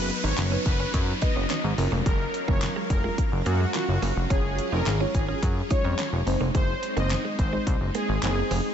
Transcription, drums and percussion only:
0.10 closed hi-hat
0.38 snare, clap, closed hi-hat
0.66 kick, closed hi-hat
0.94 kick, closed hi-hat
1.22 kick, closed hi-hat
1.50 snare, clap, closed hi-hat
1.78 open hi-hat
2.06 kick, closed hi-hat
2.34 closed hi-hat
2.48 kick
2.62 snare, clap, closed hi-hat
2.90 kick, closed hi-hat
3.18 kick, closed hi-hat
3.46 closed hi-hat
3.74 snare, clap, closed hi-hat
4.03 open hi-hat
4.30 kick, closed hi-hat
4.59 closed hi-hat
4.87 snare, clap, closed hi-hat
5.15 kick, closed hi-hat
5.43 kick, closed hi-hat
5.70 kick, closed hi-hat
5.99 snare, clap, closed hi-hat
6.27 open hi-hat
6.55 kick, closed hi-hat
6.83 closed hi-hat
6.97 closed hi-hat
7.11 snare, clap, closed hi-hat
7.39 kick, closed hi-hat
7.67 kick, closed hi-hat
7.95 closed hi-hat
8.23 snare, clap, closed hi-hat
8.51 open hi-hat

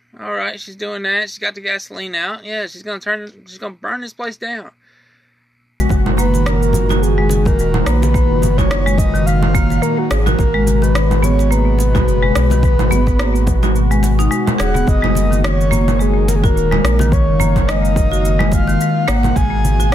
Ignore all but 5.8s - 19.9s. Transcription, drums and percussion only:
5.89 kick, high conga, shaker
6.06 low conga
6.17 high conga, shaker
6.34 muted conga, shaker
6.46 cross-stick, shaker
6.63 shaker
6.73 low conga, shaker
6.89 muted conga, low conga, shaker
7.03 shaker
7.29 muted conga, shaker
7.45 kick, low conga, shaker
7.59 shaker
7.74 low conga
7.86 cross-stick, shaker
8.02 muted conga, high conga, shaker
8.14 kick, high conga, shaker
8.42 high conga, low conga, shaker
8.58 kick, muted conga, low conga, shaker
8.71 cross-stick, shaker
8.87 shaker
8.98 kick, low conga, shaker
9.15 muted conga, shaker
9.27 shaker
9.43 low conga
9.55 kick, muted conga, shaker
9.70 muted conga, shaker
9.83 shaker
10.11 cross-stick, muted conga, shaker
10.26 high conga, low conga, shaker
10.39 kick, high conga, shaker
10.67 high conga, shaker
10.82 muted conga, shaker
10.95 cross-stick, shaker
11.11 low conga, shaker
11.23 low conga, shaker
11.39 muted conga, shaker
11.52 shaker
11.79 muted conga, shaker
11.95 kick, low conga, shaker
12.08 shaker
12.35 cross-stick, shaker
12.50 muted conga, high conga, shaker
12.63 kick, high conga, shaker
12.79 low conga, shaker
12.90 high conga, low conga, shaker
13.07 kick, muted conga, shaker
13.19 cross-stick, shaker
13.35 shaker
13.47 kick, low conga, shaker
13.63 muted conga, low conga, shaker
13.76 shaker
13.91 shaker
14.03 muted conga, shaker
14.19 muted conga, shaker
14.32 shaker
14.47 low conga, shaker
14.60 cross-stick, muted conga, shaker
14.75 high conga, shaker
14.87 kick, high conga, shaker
15.04 low conga
15.15 high conga, shaker
15.32 muted conga, shaker
15.44 cross-stick, shaker
15.61 shaker
15.72 low conga, shaker
15.88 muted conga, low conga, shaker
16.01 shaker
16.28 muted conga, shaker
16.44 kick, low conga, shaker
16.57 shaker
16.72 low conga
16.85 cross-stick, shaker
16.99 muted conga, high conga, shaker
17.12 kick, high conga, shaker
17.40 high conga, low conga, shaker
17.56 kick, muted conga, low conga, shaker
17.69 cross-stick, shaker
17.85 shaker
17.96 kick, low conga, shaker
18.11 muted conga, shaker
18.25 shaker
18.40 low conga
18.51 kick, muted conga, shaker
18.67 muted conga, shaker
18.81 shaker
19.08 cross-stick, muted conga, shaker
19.23 high conga, low conga, shaker
19.36 kick, high conga, shaker
19.65 high conga, shaker
19.80 muted conga, shaker

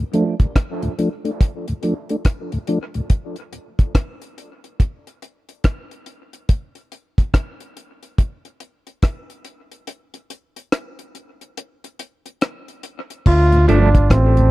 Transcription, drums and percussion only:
0.13 closed hi-hat
0.40 kick, closed hi-hat
0.56 kick, cross-stick, closed hi-hat
0.82 closed hi-hat
0.99 closed hi-hat
1.25 closed hi-hat
1.41 kick, closed hi-hat
1.68 closed hi-hat
1.83 closed hi-hat
2.09 closed hi-hat
2.25 kick, cross-stick, closed hi-hat
2.52 closed hi-hat
2.67 closed hi-hat
2.94 closed hi-hat
3.10 kick, closed hi-hat
3.36 closed hi-hat
3.53 closed hi-hat
3.79 kick, closed hi-hat
3.95 kick, cross-stick, closed hi-hat
4.22 closed hi-hat
4.38 closed hi-hat
4.64 closed hi-hat
4.80 kick, closed hi-hat
5.07 closed hi-hat
5.22 closed hi-hat
5.49 closed hi-hat
5.64 kick, cross-stick, closed hi-hat
5.91 closed hi-hat
6.06 closed hi-hat
6.33 closed hi-hat
6.49 kick, closed hi-hat
6.75 closed hi-hat
6.92 closed hi-hat
7.18 kick, closed hi-hat
7.34 kick, cross-stick, closed hi-hat
7.60 closed hi-hat
7.77 closed hi-hat
8.03 closed hi-hat
8.18 kick, closed hi-hat
8.45 closed hi-hat
8.60 closed hi-hat
8.87 closed hi-hat
9.02 kick, cross-stick, closed hi-hat
9.30 closed hi-hat
9.45 closed hi-hat
9.72 closed hi-hat
9.87 closed hi-hat
10.14 closed hi-hat
10.30 closed hi-hat
10.56 closed hi-hat
10.72 cross-stick, closed hi-hat
10.99 closed hi-hat
11.15 closed hi-hat
11.41 closed hi-hat
11.57 closed hi-hat
11.84 closed hi-hat
11.99 closed hi-hat
12.26 closed hi-hat
12.41 cross-stick, closed hi-hat
12.68 closed hi-hat
12.83 closed hi-hat
13.10 closed hi-hat
13.26 kick, crash
13.52 closed hi-hat
13.69 closed hi-hat
13.95 kick, closed hi-hat
14.10 kick, cross-stick, closed hi-hat
14.37 closed hi-hat

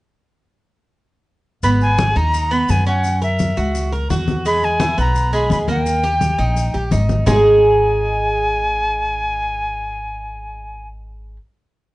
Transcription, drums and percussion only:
1.63 high conga, maracas
1.81 high conga, maracas
1.98 high conga, maracas
2.16 high conga, maracas
2.34 high conga, maracas
2.51 high conga, maracas
2.69 high conga, maracas
2.86 maracas
3.04 high conga, maracas
3.22 high conga, maracas
3.39 high conga, maracas
3.57 maracas
3.75 high conga, maracas
3.92 high conga, maracas
4.10 high conga, maracas
4.28 high conga, maracas
4.45 high conga, maracas
4.62 high conga, maracas
4.80 high conga, maracas
4.98 high conga, maracas
5.15 high conga, maracas
5.32 high conga, maracas
5.50 high conga, maracas
5.68 high conga, maracas
5.86 high conga, maracas
6.03 high conga, maracas
6.21 high conga, maracas
6.39 maracas
6.56 high conga, maracas
6.74 high conga, maracas
6.91 high conga, maracas
7.09 high conga, maracas
7.27 low conga, maracas

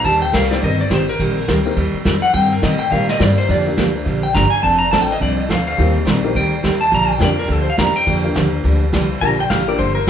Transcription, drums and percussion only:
0.04 kick, ride
0.33 kick, snare, hi-hat pedal, ride
0.44 snare
0.52 snare
0.62 kick, ride
0.90 kick, snare, hi-hat pedal, ride
1.08 ride
1.19 kick, ride
1.48 kick, snare, hi-hat pedal, ride
1.65 ride
1.76 kick, ride
2.05 kick, snare, hi-hat pedal, ride
2.23 ride
2.34 kick, ride
2.63 kick, snare, hi-hat pedal, ride
2.80 ride
2.92 kick, ride
3.09 snare
3.20 kick, snare, hi-hat pedal, ride
3.49 kick, ride
3.78 kick, snare, hi-hat pedal, ride
4.06 kick, ride
4.35 kick, snare, hi-hat pedal, ride
4.52 ride
4.64 kick, ride
4.92 kick, snare, hi-hat pedal, ride
5.10 ride
5.21 kick, ride
5.50 kick, snare, hi-hat pedal, ride
5.67 ride
5.79 kick, ride
6.07 kick, snare, hi-hat pedal, ride
6.35 kick, ride
6.64 kick, snare, hi-hat pedal, ride
6.81 ride
6.92 kick, ride
7.21 kick, snare, hi-hat pedal, ride
7.37 ride
7.49 kick, ride
7.78 kick, snare, hi-hat pedal, ride
7.96 ride
8.07 kick, ride
8.35 kick, snare, hi-hat pedal, ride
8.64 kick, ride
8.93 kick, snare, hi-hat pedal, ride
9.10 ride
9.22 kick, ride
9.50 kick, snare, hi-hat pedal, ride
9.68 ride
9.79 kick, ride

